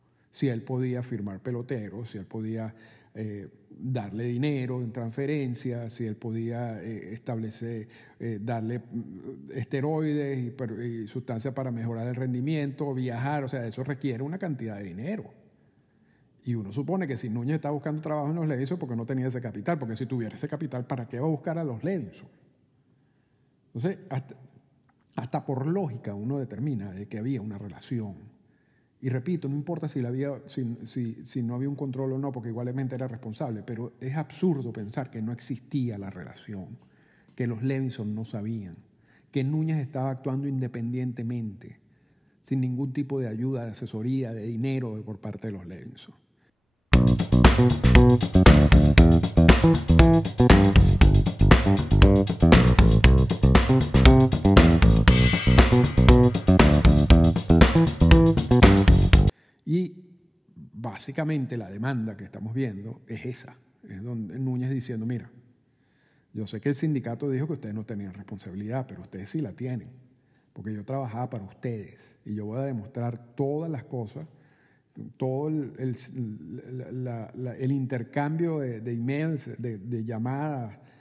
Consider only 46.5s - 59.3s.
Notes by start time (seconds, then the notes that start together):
46.93 B1, kick, closed hi-hat
47.07 closed hi-hat
47.19 closed hi-hat, muted conga
47.32 B1, closed hi-hat
47.45 kick, snare, clap, high conga
47.58 B2, closed hi-hat
47.70 closed hi-hat, low conga
47.84 B1, snare, closed hi-hat
47.95 B2, kick, closed hi-hat, muted conga
48.09 closed hi-hat
48.21 closed hi-hat, muted conga
48.34 F#2, closed hi-hat
48.46 D2, kick, snare, clap, high conga
48.60 closed hi-hat
48.72 D2, kick, open hi-hat, high conga
48.85 closed hi-hat
48.98 E2, kick, closed hi-hat
49.11 closed hi-hat
49.23 closed hi-hat, muted conga
49.37 E2, closed hi-hat
49.48 kick, snare, clap, high conga
49.62 E3, closed hi-hat
49.74 closed hi-hat, low conga
49.88 E2, closed hi-hat
49.99 E3, kick, closed hi-hat, muted conga, low conga
50.13 closed hi-hat
50.25 closed hi-hat, muted conga
50.38 B2, closed hi-hat
50.50 G2, kick, snare, clap, high conga
50.64 closed hi-hat
50.76 F#1, kick, open hi-hat, high conga
50.89 closed hi-hat
51.01 G1, kick, closed hi-hat
51.14 closed hi-hat
51.26 closed hi-hat, muted conga
51.39 G1, closed hi-hat
51.51 kick, snare, clap, high conga
51.65 G2, closed hi-hat
51.77 closed hi-hat, low conga
51.91 G1, closed hi-hat
52.02 G2, kick, closed hi-hat, muted conga
52.16 closed hi-hat
52.27 closed hi-hat, muted conga
52.40 E2, closed hi-hat
52.52 B1, kick, snare, clap, high conga
52.67 closed hi-hat
52.79 A1, kick, open hi-hat, high conga
52.91 closed hi-hat
53.04 C2, kick, closed hi-hat
53.18 closed hi-hat
53.30 closed hi-hat, muted conga
53.43 C2, closed hi-hat
53.55 kick, snare, clap, high conga
53.69 C3, closed hi-hat
53.81 closed hi-hat, low conga
53.94 C2, snare, closed hi-hat
54.05 C3, kick, closed hi-hat, muted conga, low conga
54.20 closed hi-hat
54.32 closed hi-hat, muted conga, low conga
54.45 G2, closed hi-hat
54.56 E2, kick, snare, clap, high conga
54.71 closed hi-hat
54.82 A1, kick, open hi-hat, high conga
54.96 closed hi-hat
55.08 B1, kick, crash, muted conga
55.21 closed hi-hat
55.33 closed hi-hat, muted conga
55.47 B1, closed hi-hat
55.58 kick, snare, clap, high conga
55.72 B2, closed hi-hat
55.84 closed hi-hat, low conga
55.97 B1, closed hi-hat
56.09 B2, kick, closed hi-hat, muted conga
56.23 closed hi-hat
56.34 closed hi-hat, muted conga
56.47 F#2, closed hi-hat
56.59 D2, kick, snare, clap, high conga
56.73 closed hi-hat
56.85 D2, kick, open hi-hat, high conga
56.98 closed hi-hat
57.10 E2, kick, closed hi-hat
57.24 closed hi-hat
57.36 closed hi-hat, muted conga
57.49 E2, closed hi-hat
57.61 kick, snare, clap, high conga
57.75 E3, closed hi-hat
57.87 closed hi-hat, low conga
58.00 E2, closed hi-hat
58.11 E3, kick, closed hi-hat, muted conga, low conga
58.26 closed hi-hat
58.37 closed hi-hat, muted conga, low conga
58.51 B2, closed hi-hat
58.62 G2, kick, snare, clap, high conga
58.77 closed hi-hat
58.88 F#1, kick, open hi-hat, high conga
59.02 closed hi-hat
59.13 G1, kick, closed hi-hat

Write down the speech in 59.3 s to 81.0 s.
Y básicamente la demanda que estamos viendo es esa. Es donde Núñez diciendo, mira, yo sé que el sindicato dijo que ustedes no tenían responsabilidad, pero ustedes sí la tienen, porque yo trabajaba para ustedes y yo voy a demostrar todas las cosas, todo el, intercambio de, emails, de, llamadas,